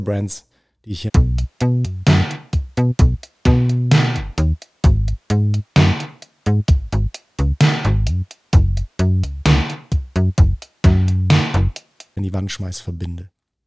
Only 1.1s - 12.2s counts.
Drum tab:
HH |xxxxxxxxxxxxxxxx|xxxxxxxxxxxxxxxx|xxxxxxxxxxxxxxxx|
SD |----o-----o-o---|----o-------o---|----o-----o-o---|
BD |o-----o-o-o-----|o-------o-------|o-----o-o-o-----|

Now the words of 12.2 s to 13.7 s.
an die Wand schmeiße, verbinde.